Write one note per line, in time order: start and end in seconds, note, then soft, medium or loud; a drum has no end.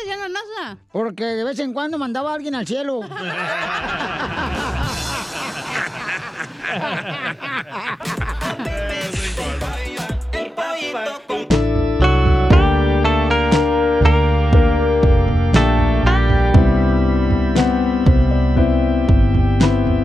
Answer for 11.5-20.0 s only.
11.50 11.96 A1 medium
11.50 12.51 D4 medium
11.50 12.52 E4 medium
11.50 12.46 A4 medium
11.50 12.51 A4 medium
11.50 16.50 D5 medium
11.50 12.46 E5 medium
11.50 12.48 E6 medium
11.50 snare loud
11.76 floor tom medium
11.99 12.46 C2 medium
11.99 12.48 F#3 medium
12.04 12.49 F#4 medium
12.26 floor tom medium
12.50 13.97 D2 loud
12.50 13.98 D3 medium
12.50 12.98 G3 medium
12.50 13.46 A#3 medium
12.50 13.46 D4 medium
12.50 20.04 G4 medium
12.50 13.47 G4 loud
12.50 13.03 G4 medium
12.50 16.50 F5 medium
12.50 16.50 G5 medium
12.50 kick loud
12.50 floor tom loud
13.04 13.26 A3 medium
13.04 13.29 A4 loud
13.30 14.00 A#3 medium
13.30 14.04 A#4 medium
13.52 14.47 A#3 medium
13.52 14.48 D4 medium
13.52 14.48 A#4 medium
13.52 snare loud
14.01 15.05 D2 medium
14.01 floor tom medium
14.05 15.51 A#3 medium
14.05 15.05 A#4 loud
14.52 15.48 A#3 medium
14.52 15.49 D4 medium
14.52 15.49 A#4 medium
14.52 kick medium
14.52 floor tom medium
15.03 15.50 F1 medium
15.03 15.56 A4 loud
15.03 kick medium
15.28 floor tom medium
15.53 16.00 A#1 medium
15.53 16.49 A#2 medium
15.53 16.02 A3 medium
15.53 16.49 D4 medium
15.53 16.49 G4 medium
15.53 16.06 A4 medium
15.53 snare loud
15.79 floor tom medium
16.03 16.50 A#1 loud
16.03 19.58 G3 medium
16.03 18.28 G4 medium
16.30 floor tom medium
16.54 18.02 C2 loud
16.54 18.02 G2 medium
16.54 17.50 B3 medium
16.54 17.51 C4 medium
16.54 17.51 E4 loud
16.54 20.04 E5 medium
16.54 18.56 B5 medium
16.54 kick loud
16.54 floor tom loud
17.31 floor tom medium
17.55 18.52 B3 medium
17.55 18.52 C4 medium
17.55 18.53 F#5 loud
17.55 snare loud
18.06 19.05 C2 loud
18.06 18.30 C5 medium
18.06 kick loud
18.06 floor tom medium
18.28 19.58 F4 medium
18.28 18.55 D5 medium
18.56 19.55 B3 medium
18.56 19.55 C4 medium
18.56 19.56 E4 medium
18.56 19.30 E5 medium
18.56 20.04 G5 medium
18.56 floor tom medium
19.08 20.04 G1 medium
19.08 kick medium
19.34 19.59 G5 medium
19.34 floor tom medium
19.60 20.04 B3 medium
19.60 20.04 C4 medium
19.60 20.04 E4 medium
19.60 20.04 B5 medium
19.60 snare loud
19.87 floor tom medium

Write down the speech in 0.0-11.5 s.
decían la NASA? Porque de vez en cuando mandaba a alguien al cielo. El pollito con